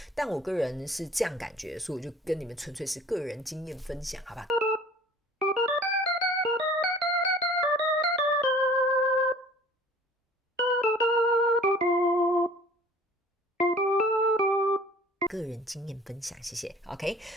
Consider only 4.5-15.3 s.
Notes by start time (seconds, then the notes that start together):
4.61 A4
5.41 G4
5.56 A#4
5.68 D5
5.82 G5
6.06 F5
6.21 F#5
6.45 A#4
6.60 D#5
6.84 F#5
7.02 F5
7.25 F#5
7.42 F5
7.63 D5
7.79 D#5
8.04 F5
8.18 D5
8.43 C5
10.59 B4
10.84 A4
11.00 A#4
11.64 G4
11.81 F4
13.60 F4
13.77 G4
14.00 A4
14.39 G4
15.22 F4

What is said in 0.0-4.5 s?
但我个人是这样感觉，所以我就跟你们纯粹是个人经验分享，好吧？